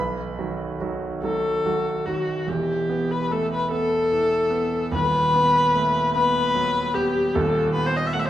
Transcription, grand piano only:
0, 0, Header, 1, 2, 480
1, 0, Start_track
1, 0, Tempo, 834492
1, 1424, Time_signature, 6, 3, 24, 8
1, 1902, Tempo, 806452
1, 4870, End_track
2, 0, Start_track
2, 0, Title_t, "Grand piano"
2, 0, Program_c, 0, 0
2, 0, Note_on_c, 0, 35, 59
2, 0, Note_on_c, 0, 71, 60
2, 0, Note_on_c, 0, 83, 81
2, 85, Control_c, 0, 64, 127
2, 217, Note_off_c, 0, 35, 0
2, 222, Note_on_c, 0, 54, 39
2, 223, Note_on_c, 0, 66, 46
2, 224, Note_on_c, 0, 51, 42
2, 441, Note_off_c, 0, 54, 0
2, 442, Note_off_c, 0, 51, 0
2, 442, Note_off_c, 0, 66, 0
2, 463, Note_on_c, 0, 51, 42
2, 464, Note_on_c, 0, 54, 48
2, 467, Note_on_c, 0, 66, 48
2, 682, Note_off_c, 0, 51, 0
2, 683, Note_off_c, 0, 54, 0
2, 683, Note_off_c, 0, 71, 0
2, 685, Note_off_c, 0, 66, 0
2, 703, Note_off_c, 0, 83, 0
2, 709, Note_on_c, 0, 51, 44
2, 711, Note_on_c, 0, 54, 49
2, 711, Note_on_c, 0, 66, 50
2, 927, Note_off_c, 0, 51, 0
2, 928, Note_off_c, 0, 54, 0
2, 928, Note_off_c, 0, 66, 0
2, 952, Note_on_c, 0, 51, 39
2, 953, Note_on_c, 0, 54, 44
2, 954, Note_on_c, 0, 66, 47
2, 1166, Note_off_c, 0, 51, 0
2, 1167, Note_off_c, 0, 54, 0
2, 1168, Note_off_c, 0, 66, 0
2, 1189, Note_on_c, 0, 51, 44
2, 1190, Note_on_c, 0, 54, 40
2, 1196, Note_on_c, 0, 66, 43
2, 1402, Note_off_c, 0, 51, 0
2, 1402, Note_off_c, 0, 54, 0
2, 1405, Note_off_c, 0, 66, 0
2, 1420, Note_on_c, 0, 28, 55
2, 1427, Note_on_c, 0, 40, 55
2, 1433, Control_c, 0, 64, 0
2, 1544, Control_c, 0, 64, 127
2, 1664, Note_on_c, 0, 59, 55
2, 1902, Note_on_c, 0, 57, 47
2, 2051, Note_off_c, 0, 59, 0
2, 2143, Note_on_c, 0, 59, 53
2, 2147, Note_off_c, 0, 57, 0
2, 2385, Note_on_c, 0, 52, 49
2, 2527, Note_off_c, 0, 59, 0
2, 2615, Note_on_c, 0, 59, 56
2, 2769, Note_off_c, 0, 52, 0
2, 2841, Note_off_c, 0, 28, 0
2, 2845, Note_off_c, 0, 40, 0
2, 2854, Note_on_c, 0, 27, 55
2, 2861, Note_on_c, 0, 39, 57
2, 2862, Note_off_c, 0, 59, 0
2, 2879, Control_c, 0, 64, 0
2, 2984, Control_c, 0, 64, 127
2, 3110, Note_on_c, 0, 59, 56
2, 3352, Note_on_c, 0, 57, 52
2, 3500, Note_off_c, 0, 59, 0
2, 3594, Note_off_c, 0, 57, 0
2, 3599, Note_on_c, 0, 59, 63
2, 3830, Note_on_c, 0, 54, 57
2, 3973, Note_off_c, 0, 59, 0
2, 4067, Note_on_c, 0, 59, 61
2, 4210, Note_off_c, 0, 54, 0
2, 4278, Note_off_c, 0, 27, 0
2, 4281, Note_off_c, 0, 39, 0
2, 4305, Note_on_c, 0, 27, 66
2, 4308, Note_off_c, 0, 59, 0
2, 4312, Note_on_c, 0, 39, 71
2, 4317, Control_c, 0, 64, 0
2, 4407, Control_c, 0, 64, 127
2, 4551, Note_on_c, 0, 59, 59
2, 4784, Note_on_c, 0, 57, 53
2, 4870, Note_off_c, 0, 27, 0
2, 4870, Note_off_c, 0, 39, 0
2, 4870, Note_off_c, 0, 57, 0
2, 4870, Note_off_c, 0, 59, 0
2, 4870, End_track
0, 0, End_of_file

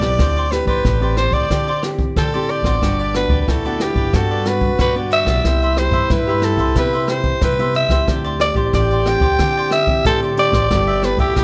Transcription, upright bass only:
0, 0, Header, 1, 2, 480
1, 0, Start_track
1, 0, Key_signature, 1, "major"
1, 0, Tempo, 657174
1, 138, Time_signature, 4, 2, 24, 8
1, 8351, End_track
2, 0, Start_track
2, 0, Title_t, "Upright bass"
2, 0, Program_c, 0, 32
2, 0, Note_on_c, 0, 35, 85
2, 109, Note_off_c, 0, 35, 0
2, 140, Note_on_c, 0, 38, 94
2, 445, Note_off_c, 0, 38, 0
2, 477, Note_on_c, 0, 33, 79
2, 588, Note_off_c, 0, 33, 0
2, 616, Note_on_c, 0, 33, 86
2, 923, Note_off_c, 0, 33, 0
2, 957, Note_on_c, 0, 38, 84
2, 1068, Note_off_c, 0, 38, 0
2, 1096, Note_on_c, 0, 50, 83
2, 1505, Note_off_c, 0, 50, 0
2, 1583, Note_on_c, 0, 50, 86
2, 1887, Note_off_c, 0, 50, 0
2, 1916, Note_on_c, 0, 33, 74
2, 2027, Note_off_c, 0, 33, 0
2, 2060, Note_on_c, 0, 31, 86
2, 2365, Note_off_c, 0, 31, 0
2, 2399, Note_on_c, 0, 38, 74
2, 2509, Note_off_c, 0, 38, 0
2, 2543, Note_on_c, 0, 38, 78
2, 2847, Note_off_c, 0, 38, 0
2, 2879, Note_on_c, 0, 31, 83
2, 2989, Note_off_c, 0, 31, 0
2, 3020, Note_on_c, 0, 43, 91
2, 3427, Note_off_c, 0, 43, 0
2, 3496, Note_on_c, 0, 43, 86
2, 3802, Note_off_c, 0, 43, 0
2, 3835, Note_on_c, 0, 35, 83
2, 3946, Note_off_c, 0, 35, 0
2, 3977, Note_on_c, 0, 36, 89
2, 4283, Note_off_c, 0, 36, 0
2, 4317, Note_on_c, 0, 43, 80
2, 4427, Note_off_c, 0, 43, 0
2, 4456, Note_on_c, 0, 43, 92
2, 4762, Note_off_c, 0, 43, 0
2, 4798, Note_on_c, 0, 36, 89
2, 4908, Note_off_c, 0, 36, 0
2, 4935, Note_on_c, 0, 48, 84
2, 5344, Note_off_c, 0, 48, 0
2, 5418, Note_on_c, 0, 48, 94
2, 5724, Note_off_c, 0, 48, 0
2, 5757, Note_on_c, 0, 37, 75
2, 5867, Note_off_c, 0, 37, 0
2, 5898, Note_on_c, 0, 38, 97
2, 6204, Note_off_c, 0, 38, 0
2, 6239, Note_on_c, 0, 33, 81
2, 6349, Note_off_c, 0, 33, 0
2, 6379, Note_on_c, 0, 33, 93
2, 6684, Note_off_c, 0, 33, 0
2, 6718, Note_on_c, 0, 38, 90
2, 6828, Note_off_c, 0, 38, 0
2, 6862, Note_on_c, 0, 50, 96
2, 7268, Note_off_c, 0, 50, 0
2, 7340, Note_on_c, 0, 50, 88
2, 7645, Note_off_c, 0, 50, 0
2, 7681, Note_on_c, 0, 33, 79
2, 7790, Note_off_c, 0, 33, 0
2, 7822, Note_on_c, 0, 31, 95
2, 8126, Note_off_c, 0, 31, 0
2, 8159, Note_on_c, 0, 38, 82
2, 8269, Note_off_c, 0, 38, 0
2, 8299, Note_on_c, 0, 38, 95
2, 8351, Note_off_c, 0, 38, 0
2, 8351, End_track
0, 0, End_of_file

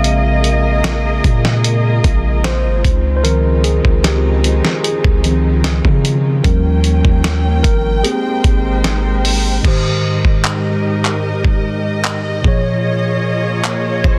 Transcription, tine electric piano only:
0, 0, Header, 1, 2, 480
1, 0, Start_track
1, 0, Key_signature, -4, "major"
1, 0, Tempo, 800000
1, 26, Time_signature, 4, 2, 24, 8
1, 8508, End_track
2, 0, Start_track
2, 0, Title_t, "Tine electric piano"
2, 0, Program_c, 0, 4
2, 0, Control_c, 0, 64, 127
2, 0, Note_on_c, 0, 49, 59
2, 0, Note_on_c, 0, 56, 52
2, 0, Note_on_c, 0, 60, 64
2, 0, Note_on_c, 0, 76, 76
2, 0, Note_on_c, 0, 77, 102
2, 106, Note_off_c, 0, 49, 0
2, 108, Note_off_c, 0, 56, 0
2, 110, Note_off_c, 0, 60, 0
2, 602, Note_off_c, 0, 77, 0
2, 1465, Note_on_c, 0, 72, 98
2, 1713, Control_c, 0, 64, 0
2, 1717, Note_off_c, 0, 76, 0
2, 1804, Control_c, 0, 64, 127
2, 1880, Note_off_c, 0, 72, 0
2, 1899, Note_on_c, 0, 72, 78
2, 1943, Note_on_c, 0, 70, 104
2, 1944, Note_off_c, 0, 72, 0
2, 1945, Note_on_c, 0, 51, 58
2, 1950, Note_on_c, 0, 53, 50
2, 1953, Note_on_c, 0, 60, 62
2, 2168, Note_off_c, 0, 70, 0
2, 2183, Note_on_c, 0, 68, 99
2, 2422, Note_on_c, 0, 67, 86
2, 2432, Note_off_c, 0, 68, 0
2, 2880, Note_off_c, 0, 67, 0
2, 2902, Note_on_c, 0, 68, 92
2, 3141, Note_off_c, 0, 51, 0
2, 3144, Note_off_c, 0, 53, 0
2, 3146, Note_off_c, 0, 60, 0
2, 3148, Note_on_c, 0, 51, 50
2, 3151, Note_on_c, 0, 53, 48
2, 3153, Note_on_c, 0, 60, 59
2, 3363, Note_off_c, 0, 51, 0
2, 3365, Note_off_c, 0, 53, 0
2, 3366, Note_off_c, 0, 60, 0
2, 3862, Note_on_c, 0, 70, 81
2, 3866, Note_on_c, 0, 53, 57
2, 3870, Note_on_c, 0, 55, 51
2, 3873, Control_c, 0, 64, 0
2, 3874, Note_on_c, 0, 61, 61
2, 3893, Note_off_c, 0, 68, 0
2, 3972, Control_c, 0, 64, 127
2, 4320, Note_off_c, 0, 70, 0
2, 4562, Note_off_c, 0, 53, 0
2, 4564, Note_off_c, 0, 55, 0
2, 4566, Note_off_c, 0, 61, 0
2, 4580, Note_on_c, 0, 70, 111
2, 4821, Note_on_c, 0, 68, 93
2, 4826, Note_on_c, 0, 67, 61
2, 4830, Note_off_c, 0, 70, 0
2, 4830, Note_on_c, 0, 58, 50
2, 4834, Control_c, 0, 64, 0
2, 4834, Note_on_c, 0, 60, 63
2, 4951, Control_c, 0, 64, 127
2, 5520, Note_off_c, 0, 68, 0
2, 5763, Note_off_c, 0, 67, 0
2, 5764, Note_off_c, 0, 58, 0
2, 5766, Note_off_c, 0, 60, 0
2, 5774, Note_on_c, 0, 44, 71
2, 5785, Note_on_c, 0, 51, 68
2, 5795, Control_c, 0, 64, 0
2, 5796, Note_on_c, 0, 67, 64
2, 5807, Note_on_c, 0, 72, 75
2, 5908, Control_c, 0, 64, 127
2, 7436, Note_off_c, 0, 44, 0
2, 7442, Note_off_c, 0, 51, 0
2, 7447, Note_off_c, 0, 67, 0
2, 7453, Note_off_c, 0, 72, 0
2, 7453, Note_on_c, 0, 46, 74
2, 7465, Note_on_c, 0, 53, 69
2, 7474, Control_c, 0, 64, 0
2, 7476, Note_on_c, 0, 68, 64
2, 7487, Note_on_c, 0, 73, 85
2, 7570, Control_c, 0, 64, 127
2, 8508, Note_off_c, 0, 46, 0
2, 8508, Note_off_c, 0, 53, 0
2, 8508, Note_off_c, 0, 68, 0
2, 8508, Note_off_c, 0, 73, 0
2, 8508, End_track
0, 0, End_of_file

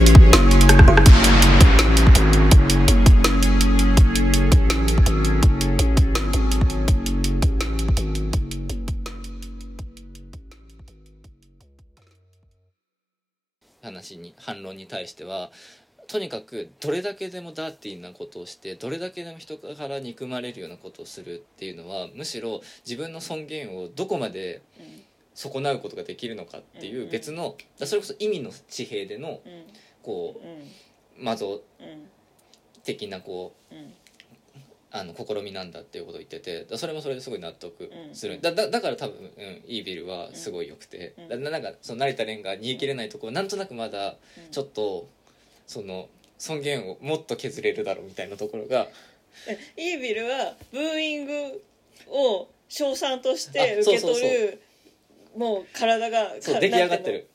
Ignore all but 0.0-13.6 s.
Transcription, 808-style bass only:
0, 0, Header, 1, 2, 480
1, 0, Start_track
1, 0, Key_signature, 3, "minor"
1, 0, Tempo, 363636
1, 1398, Time_signature, 4, 2, 24, 8
1, 17969, End_track
2, 0, Start_track
2, 0, Title_t, "808-style bass"
2, 0, Program_c, 0, 38
2, 0, Note_on_c, 0, 33, 94
2, 419, Note_off_c, 0, 33, 0
2, 434, Note_on_c, 0, 30, 103
2, 1138, Note_off_c, 0, 30, 0
2, 1159, Note_on_c, 0, 30, 99
2, 1381, Note_off_c, 0, 30, 0
2, 1401, Note_on_c, 0, 30, 93
2, 2102, Note_off_c, 0, 30, 0
2, 2119, Note_on_c, 0, 33, 96
2, 2821, Note_off_c, 0, 33, 0
2, 2842, Note_on_c, 0, 32, 90
2, 3302, Note_off_c, 0, 32, 0
2, 3320, Note_on_c, 0, 30, 95
2, 3781, Note_off_c, 0, 30, 0
2, 3803, Note_on_c, 0, 30, 90
2, 5223, Note_off_c, 0, 30, 0
2, 5241, Note_on_c, 0, 30, 95
2, 5942, Note_off_c, 0, 30, 0
2, 5962, Note_on_c, 0, 33, 97
2, 6662, Note_off_c, 0, 33, 0
2, 6682, Note_on_c, 0, 32, 91
2, 7142, Note_off_c, 0, 32, 0
2, 7164, Note_on_c, 0, 30, 90
2, 7623, Note_off_c, 0, 30, 0
2, 7643, Note_on_c, 0, 33, 88
2, 8343, Note_off_c, 0, 33, 0
2, 8365, Note_on_c, 0, 32, 89
2, 9064, Note_off_c, 0, 32, 0
2, 9080, Note_on_c, 0, 30, 96
2, 9781, Note_off_c, 0, 30, 0
2, 9799, Note_on_c, 0, 33, 92
2, 10501, Note_off_c, 0, 33, 0
2, 10519, Note_on_c, 0, 32, 89
2, 10981, Note_off_c, 0, 32, 0
2, 11000, Note_on_c, 0, 30, 90
2, 11461, Note_off_c, 0, 30, 0
2, 11477, Note_on_c, 0, 30, 93
2, 12900, Note_off_c, 0, 30, 0
2, 12920, Note_on_c, 0, 30, 91
2, 13621, Note_off_c, 0, 30, 0
2, 13639, Note_on_c, 0, 33, 91
2, 14341, Note_off_c, 0, 33, 0
2, 14359, Note_on_c, 0, 32, 89
2, 14821, Note_off_c, 0, 32, 0
2, 14840, Note_on_c, 0, 30, 92
2, 15301, Note_off_c, 0, 30, 0
2, 15317, Note_on_c, 0, 37, 85
2, 15780, Note_off_c, 0, 37, 0
2, 15802, Note_on_c, 0, 42, 90
2, 16742, Note_off_c, 0, 42, 0
2, 17969, End_track
0, 0, End_of_file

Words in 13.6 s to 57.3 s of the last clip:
話に反論に対してはとにかくどれだけでもダーティーなことをしてどれだけでも人から憎まれるようなことをするっていうのはむしろ自分の尊厳をどこまでうん。損なうことができるのかっていう別のだそれこそ意味の地平でのうん。こうんうマゾうん。的なこううん。あの試みなんだっていうことを言っててだそれもそれですごい納得する、うんだだだから多分、うん、イービルはすごい良くて、うん。だなんかその成田蓮が逃げ切れないところなんとなくまだうん。ちょっとその尊厳をもっと削れるだろうみたいなところがえイービルはブーイングを称賛としてあ受け取るもう体がかそう出来上がってる。